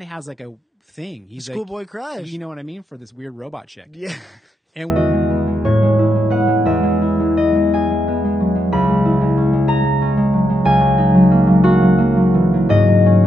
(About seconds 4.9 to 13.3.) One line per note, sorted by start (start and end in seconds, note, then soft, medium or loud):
4.90 5.67 E2 medium
4.90 5.12 G#3 soft
4.90 5.29 B3 soft
4.90 5.98 E4 soft
4.90 8.15 B4 medium
4.90 6.65 E5 medium
4.96 5.67 F#4 soft
4.96 6.12 D#5 medium
5.13 5.46 G#3 soft
5.30 6.29 B3 soft
5.47 5.81 G#3 soft
5.65 6.69 A2 soft
5.65 6.68 C#5 medium
5.82 6.14 G#3 soft
5.99 7.00 E4 soft
6.15 6.46 G#3 soft
6.30 7.36 B3 soft
6.30 6.90 F#5 medium
6.47 6.82 G#3 soft
6.65 8.75 E2 medium
6.65 10.56 E5 medium
6.83 7.18 G#3 soft
7.02 9.04 E4 soft
7.19 7.54 G#3 soft
7.37 8.07 B3 soft
7.37 8.75 D#5 medium
7.55 7.89 G#3 soft
7.74 9.67 G#4 soft
7.74 10.64 G#5 medium
7.91 8.23 G#3 soft
8.08 10.67 B3 soft
8.25 8.54 G#3 soft
8.40 8.68 F#3 soft
8.55 8.88 G#3 soft
8.72 10.64 C#2 medium
8.72 10.68 B5 medium
8.89 9.20 G#3 soft
9.05 10.68 E4 soft
9.21 9.52 G#3 soft
9.37 10.00 C#4 soft
9.53 9.83 G#3 soft
9.68 10.68 G#4 soft
9.68 11.34 A#5 medium
9.84 10.16 G#3 soft
10.02 13.05 C#4 soft
10.17 10.48 G#3 soft
10.34 10.61 F#3 soft
10.50 10.68 G#3 soft
10.65 12.76 C#2 medium
10.65 12.40 G#5 medium
10.80 11.13 F#3 soft
10.98 13.26 D#4 soft
11.15 11.46 F#3 soft
11.31 11.62 A#3 soft
11.47 11.80 F#3 soft
11.63 11.97 A#3 soft
11.63 13.26 F#4 medium
11.82 12.15 F#3 soft
11.98 13.26 A#3 soft
12.17 12.52 F#3 soft
12.34 12.66 E3 soft
12.54 12.87 F#3 soft
12.69 13.26 G#2 medium
12.69 13.26 D#5 medium
12.88 13.22 F#3 soft
13.06 13.26 C#4 soft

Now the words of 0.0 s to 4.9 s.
of has like a thing. He's like- Schoolboy crush. You know what I mean? For this weird robot chick. Yeah. And